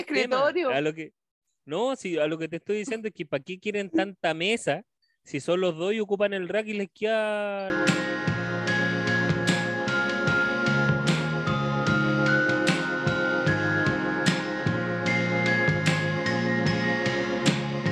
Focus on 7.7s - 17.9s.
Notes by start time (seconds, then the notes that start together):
Already playing: D#3 F3 C4 D#4 F4 G#4 C5 G#6
7.86 C2 C4 D#4 G#4 C5 A#6, snare, ride, tambourine
8.25 A#1 A#2 G#3 A#3 C#4 F4 G#4 C5, kick, ride
8.29 G#3 C5
8.65 A#1 A#2 F3 G#3 C#4 G#4 C5 G#6, ride
9.06 A#1 G#3 C#4 G#4 C5 G#6, ride
9.29 kick, ride
9.46 G#3 C#4 G#4 C5, snare, ride, tambourine
9.86 C2 G#3 C#4 G#4 C5 F6, ride
10.09 ride
10.26 A#2 F3 G#3 C#4 G#4 C5 F6, kick, snare, ride
10.66 C#2 G#3 C#4 G#4 C5, ride
10.89 kick
11.05 D#2 G#3 C#4 G#4 C5, snare, ride, tambourine
11.46 C#2 G#3 C#4 G#4 C5 D#6, kick, ride
11.85 C#2 C#3 D#3 F3 C4 D#4 F4 G#4 F6, kick, ride
11.89 C5
12.26 C4 D#4 G#4 C5 F#6, ride
12.49 C2, ride
12.66 C4 D#4 G#4 C5, snare, ride, tambourine
13.05 C2 C4 D#4 G#4 C5 F6, kick, ride
13.45 G#1 C#3 F3 C4 D#4 G#4 C5 G#6, kick, ride
13.85 C2 C4 D#4 G#4 C5, kick, ride
14.26 C2 C4 D#4 G#4 C5 A#6, snare, ride, tambourine
14.63 A#1 A#2 G#3 A#3 C#4 F4 G#4 C5, kick, ride
14.68 G#3 C#4 C5
15.05 A#1 A#2 F3 G#3 C#4 G#4 C7, ride
15.09 C5
15.46 G#3 C#4 G#4 C5 G#6, ride
15.68 G#1, kick, ride
15.86 G#3 C#4 G#4 C5, snare, ride, tambourine
16.25 A#1 G#3 C#4 G#4 C5 A#6, ride
16.65 A#2 F3 G#3 C#4 G#4 C5 A#6, kick, ride
17.05 C2 G#3 C#4 G#4 C5, ride
17.45 C#2 G#3 C#4 G#4 C5, snare, ride, tambourine
17.85 A#1 G#3 C#4 G#4 C5 A#6, kick, ride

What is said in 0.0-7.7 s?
escritorio. A lo que, no, si a lo que te estoy diciendo es que ¿para qué quieren tanta mesa si son los dos y ocupan el rack y les queda